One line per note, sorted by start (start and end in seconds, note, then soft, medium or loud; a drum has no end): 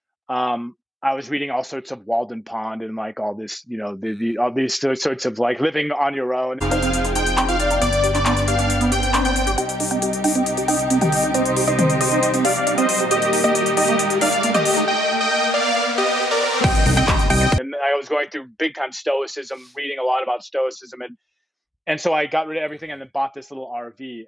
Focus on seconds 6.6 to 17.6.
6.60 7.79 F1 medium
6.60 7.80 F3 medium
6.60 7.78 C4 medium
6.60 7.78 D#4 medium
6.60 7.80 G#4 medium
6.60 9.55 G5 medium
6.60 closed hi-hat medium
6.71 6.79 D#4 medium
6.71 7.51 C5 medium
6.71 7.05 F5 loud
6.71 closed hi-hat medium
6.83 6.90 C4 medium
6.83 closed hi-hat medium
6.93 closed hi-hat medium
7.05 7.12 F4 medium
7.05 closed hi-hat medium
7.15 7.23 D#4 medium
7.15 7.40 G5 medium
7.15 closed hi-hat medium
7.26 closed hi-hat soft
7.38 7.45 C4 medium
7.38 clap loud
7.38 closed hi-hat medium
7.48 7.56 F4 loud
7.48 7.73 F5 loud
7.48 closed hi-hat soft
7.59 8.17 D5 medium
7.59 closed hi-hat medium
7.71 7.78 D#4 medium
7.71 closed hi-hat soft
7.82 9.56 G1 medium
7.82 7.89 B3 loud
7.82 9.56 B3 medium
7.82 9.57 D4 medium
7.82 8.07 D5 loud
7.82 closed hi-hat medium
7.93 closed hi-hat medium
8.04 8.11 G4 medium
8.04 closed hi-hat medium
8.15 8.19 D4 medium
8.15 8.40 D5 medium
8.15 clap soft
8.15 closed hi-hat soft
8.26 8.33 B3 medium
8.26 9.49 D5 medium
8.26 clap loud
8.26 closed hi-hat medium
8.37 closed hi-hat medium
8.48 8.55 G4 medium
8.48 8.81 F5 medium
8.48 closed hi-hat medium
8.59 8.66 D4 medium
8.59 closed hi-hat medium
8.70 closed hi-hat medium
8.70 swell medium
8.81 8.91 B3 medium
8.81 closed hi-hat soft
8.92 9.00 G4 medium
8.92 9.17 G5 medium
8.92 closed hi-hat medium
9.03 closed hi-hat medium
9.14 9.22 D4 medium
9.14 clap loud
9.14 closed hi-hat medium
9.25 9.33 B3 medium
9.25 9.50 G5 medium
9.25 closed hi-hat soft
9.36 closed hi-hat medium
9.47 9.52 G4 medium
9.47 closed hi-hat medium
9.58 13.08 C2 medium
9.58 13.07 C3 medium
9.58 13.07 G3 medium
9.58 14.83 D#4 medium
9.58 9.66 G4 medium
9.58 13.07 G4 medium
9.58 9.83 D#5 medium
9.58 9.83 G5 loud
9.58 closed hi-hat medium
9.58 riser medium
9.69 closed hi-hat medium
9.80 9.88 D#4 medium
9.80 open hi-hat medium
9.91 9.99 C4 medium
9.91 10.16 D#5 medium
9.91 10.16 G5 medium
9.91 closed hi-hat medium
10.02 10.10 G4 medium
10.02 closed hi-hat medium
10.13 closed hi-hat medium
10.24 10.32 D#4 medium
10.24 10.58 D#5 medium
10.24 10.57 G5 medium
10.24 10.58 G5 medium
10.24 open hi-hat loud
10.35 10.43 C4 medium
10.35 closed hi-hat medium
10.46 closed hi-hat medium
10.57 10.65 G4 medium
10.57 closed hi-hat soft
10.68 10.76 D#4 medium
10.68 10.93 D#5 medium
10.68 10.93 G5 medium
10.68 open hi-hat loud
10.79 closed hi-hat medium
10.90 10.98 C4 medium
10.90 closed hi-hat medium
11.01 11.09 G4 loud
11.01 11.26 D#5 medium
11.01 11.26 G5 loud
11.01 11.26 G5 medium
11.01 closed hi-hat medium
11.01 mid tom medium
11.12 open hi-hat loud
11.23 11.31 D#4 medium
11.23 closed hi-hat medium
11.34 11.42 C4 loud
11.34 11.59 C5 medium
11.34 11.59 D#5 loud
11.34 closed hi-hat medium
11.46 closed hi-hat soft
11.57 11.64 G4 medium
11.57 open hi-hat loud
11.68 11.72 D#4 medium
11.68 11.93 C5 medium
11.68 11.93 D#5 medium
11.68 11.93 D#5 loud
11.68 closed hi-hat medium
11.79 11.86 C4 medium
11.79 closed hi-hat medium
11.79 mid tom medium
11.90 closed hi-hat medium
12.01 12.08 G4 loud
12.01 12.34 C5 medium
12.01 12.34 D#5 loud
12.01 12.34 D#5 medium
12.01 open hi-hat loud
12.12 12.19 D#4 medium
12.12 closed hi-hat medium
12.23 closed hi-hat medium
12.34 12.44 C4 medium
12.34 closed hi-hat soft
12.45 12.52 G4 medium
12.45 12.70 D5 medium
12.45 12.70 F5 medium
12.45 open hi-hat loud
12.56 closed hi-hat medium
12.67 12.75 D#4 medium
12.67 closed hi-hat medium
12.78 12.86 C4 medium
12.78 13.03 C5 medium
12.78 13.03 D#5 medium
12.78 13.03 D#5 loud
12.78 closed hi-hat medium
12.89 open hi-hat loud
13.00 13.05 G4 medium
13.00 closed hi-hat medium
13.11 14.86 D#2 medium
13.11 14.86 A#2 medium
13.11 14.86 G3 medium
13.11 13.19 G4 medium
13.11 13.36 G4 medium
13.11 14.86 A#4 medium
13.11 13.36 D#5 loud
13.11 closed hi-hat medium
13.22 closed hi-hat soft
13.33 13.41 D#4 medium
13.33 open hi-hat loud
13.44 13.52 A#3 medium
13.44 13.69 G4 medium
13.44 13.69 D#5 medium
13.44 13.69 D#5 loud
13.44 closed hi-hat soft
13.55 13.63 G4 medium
13.55 closed hi-hat medium
13.66 closed hi-hat medium
13.77 13.85 D#4 medium
13.77 14.10 G4 medium
13.77 14.10 D#5 loud
13.77 open hi-hat loud
13.88 13.96 A#3 medium
13.88 closed hi-hat medium
13.99 closed hi-hat medium
14.10 14.18 G4 medium
14.10 closed hi-hat medium
14.21 14.29 D#4 medium
14.21 14.46 D5 medium
14.21 14.46 F5 medium
14.21 14.46 F5 loud
14.21 open hi-hat loud
14.32 closed hi-hat medium
14.43 14.51 A#3 medium
14.43 closed hi-hat medium
14.54 14.79 G4 medium
14.54 14.62 G4 loud
14.54 14.79 D#5 medium
14.54 closed hi-hat soft
14.54 mid tom medium
14.65 open hi-hat loud
14.77 14.84 D#4 medium
14.77 closed hi-hat soft
14.88 15.12 D#5 medium
14.88 15.12 G5 loud
15.21 15.46 D#5 medium
15.21 15.46 G5 medium
15.54 15.87 D5 medium
15.54 15.87 F5 loud
15.98 16.23 G4 medium
15.98 16.23 D#5 medium
16.31 16.56 A#4 medium
16.31 16.56 D5 medium
16.64 17.58 G3 medium
16.64 17.58 C4 medium
16.64 17.58 D#4 medium
16.64 16.72 G4 medium
16.64 16.89 D#5 medium
16.64 16.89 G5 loud
16.64 kick loud
16.64 closed hi-hat medium
16.64 crash loud
16.64 impact medium
16.75 closed hi-hat medium
16.86 17.02 C2 loud
16.86 16.94 D#4 medium
16.86 open hi-hat loud
16.97 17.05 C4 medium
16.97 17.22 D#5 medium
16.97 17.22 G5 loud
16.97 17.22 G5 medium
16.97 closed hi-hat medium
17.08 17.16 G4 medium
17.08 kick loud
17.08 clap loud
17.08 closed hi-hat medium
17.19 closed hi-hat medium
17.30 17.47 C2 loud
17.30 17.38 D#4 medium
17.30 17.58 D#5 medium
17.30 17.58 G5 loud
17.30 open hi-hat loud
17.41 17.49 C4 medium
17.41 closed hi-hat medium
17.52 kick loud
17.52 closed hi-hat medium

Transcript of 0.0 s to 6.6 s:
um, I was reading all sorts of Walden Pond and like all this, you know, the, the, all these sorts of like living on your own.